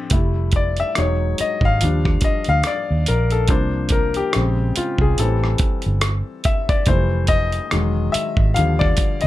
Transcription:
Already playing: grand piano F3 C4 D4 G4 A4 F5
0.10 fingered electric bass F1, grand piano G3 A3 E4, kick, closed hi-hat
0.52 kick, closed hi-hat
0.56 grand piano D5
0.77 grand piano E5, closed hi-hat
0.95 fingered electric bass E1, grand piano F#3 G#3 D#4 C#5, cross-stick, closed hi-hat
1.38 grand piano D#5, muted fingered electric bass stroke, closed hi-hat
1.61 fingered electric bass G#1, kick
1.65 grand piano F5
1.81 fingered electric bass D#2, grand piano F3 G3 D4, closed hi-hat
2.05 kick, cross-stick
2.21 grand piano D#5, muted fingered electric bass stroke, kick, closed hi-hat
2.44 fingered electric bass D2, closed hi-hat
2.49 grand piano F5
2.64 grand piano D5, cross-stick, closed hi-hat
2.91 fingered electric bass D#2
3.06 fingered electric bass A#1, grand piano A#4, closed hi-hat
3.31 grand piano A4, closed hi-hat
3.48 fingered electric bass C2, grand piano F3 A#3 D4 C5, kick, closed hi-hat
3.89 grand piano A#4, kick, closed hi-hat
4.14 grand piano G4, closed hi-hat
4.33 fingered electric bass A#1, grand piano C#3 G#3 C4, cross-stick, closed hi-hat
4.76 grand piano F4, muted fingered electric bass stroke, closed hi-hat
4.98 fingered electric bass C2, grand piano G#4, kick
5.18 fingered electric bass A1, grand piano E3 G3 C4 A4, closed hi-hat
5.44 cross-stick
5.58 muted fingered electric bass stroke, kick, closed hi-hat
5.82 closed hi-hat
5.86 fingered electric bass G1
6.01 cross-stick, closed hi-hat
6.44 grand piano E5, kick, closed hi-hat
6.69 grand piano D5, kick, closed hi-hat
6.86 fingered electric bass F1, grand piano E3 G3 A3 C5, kick, closed hi-hat
7.27 grand piano D#5, kick, closed hi-hat
7.52 closed hi-hat
7.71 fingered electric bass E1, grand piano D#3 F#3 G#3, cross-stick, closed hi-hat
8.12 grand piano E5, muted fingered electric bass stroke, closed hi-hat
8.37 fingered electric bass G#1, kick
8.54 fingered electric bass D#2, grand piano D3 F3 G3 F5, closed hi-hat
8.79 grand piano D5, kick, cross-stick
8.97 muted fingered electric bass stroke, kick, closed hi-hat
9.21 grand piano D#5, closed hi-hat

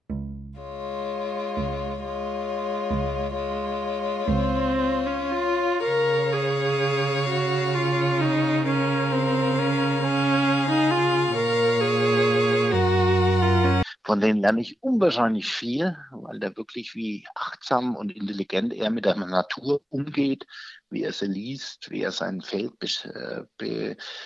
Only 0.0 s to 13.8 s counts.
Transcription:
0.10 cello C#2
0.59 viola G#3, violin F4 C#5
1.58 cello C#2
2.04 viola G#3, violin F4 C#5
2.91 cello C#2
3.35 viola G#3, violin F4 C#5
4.28 cello C#2, viola C4
4.79 violin F4 C#5
5.06 viola C#4
5.32 viola F4
5.83 cello C#3, viola A#4, violin C#5 F5
6.33 viola G#4
7.29 viola F#4
7.75 viola F4
8.21 viola D#4
8.67 viola C#4, violin A#4 F5
9.12 viola C4
9.59 viola C#4
10.03 viola C#4, violin G#4
10.70 viola D#4
10.91 viola F4
11.36 cello A#2, viola A#4, violin C#5
11.81 viola G#4
12.71 cello F#2, viola F#4, violin A#4 F#5
13.41 viola F4
13.64 viola C#4

